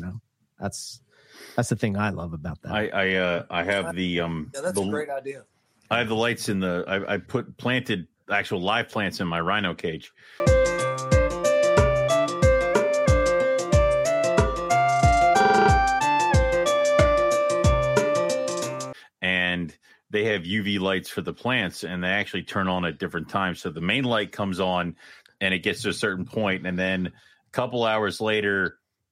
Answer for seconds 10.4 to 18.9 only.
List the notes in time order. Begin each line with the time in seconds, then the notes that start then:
10.46 C4 C5, kick, open hi-hat, shaker
10.65 F3, open hi-hat, shaker
10.68 shaker
10.70 shaker
10.71 shaker
10.74 shaker
10.76 shaker
10.78 C3 D6, shaker
10.80 shaker
10.98 open hi-hat, shaker
11.11 D3 C5, kick, open hi-hat, shaker
11.30 F3, shaker
11.44 C4 D5, shaker
11.63 F3, open hi-hat, shaker
11.77 C3, kick, cross-stick, open hi-hat, shaker
11.96 shaker
12.09 D3 E5 D6, shaker
12.28 F3, open hi-hat
12.42 C4 C5, kick, open hi-hat, shaker
12.61 F3, shaker
12.74 C3 D5, cross-stick, shaker
12.94 open hi-hat, shaker
13.06 D3 C5 D6, kick, open hi-hat, shaker
13.26 F3, open hi-hat, shaker
13.40 C4
13.58 F3, open hi-hat, shaker
13.72 C3 D5, kick, open hi-hat, shaker
13.91 shaker
14.05 D3 E5, shaker
14.24 F3, open hi-hat, shaker
14.37 C4 D6, kick, cross-stick, open hi-hat, shaker
14.56 F3, shaker
14.70 C3 F5, shaker
14.89 open hi-hat, shaker
14.92 open hi-hat
14.96 open hi-hat
14.99 D3 F5, open hi-hat
15.03 kick, open hi-hat, shaker
15.08 open hi-hat
15.13 open hi-hat
15.17 open hi-hat
15.21 F3, shaker
15.35 C4 G5 D6, cross-stick, shaker
15.40 cross-stick
15.45 cross-stick
15.50 F3, cross-stick
15.55 cross-stick, open hi-hat, shaker
15.58 cross-stick
15.62 cross-stick
15.66 C3, kick, cross-stick, open hi-hat, shaker
15.87 open hi-hat, shaker
16.00 D3 A5, shaker
16.19 F3, open hi-hat, shaker
16.33 C4 C5, kick, open hi-hat, shaker
16.52 F3, shaker
16.66 C3 D5 D6, shaker
16.85 open hi-hat, shaker
16.99 D3, kick, cross-stick, open hi-hat, shaker
17.17 F3, shaker
17.31 C4, shaker
17.50 F3, open hi-hat, shaker
17.64 C3 D5 D6, kick, open hi-hat, shaker
17.83 shaker
17.97 D3, cross-stick, shaker
18.15 F3, open hi-hat, shaker
18.29 C4, open hi-hat, shaker
18.47 F3, open hi-hat, shaker
18.51 open hi-hat
18.57 open hi-hat
18.62 C3, shaker
18.80 open hi-hat, shaker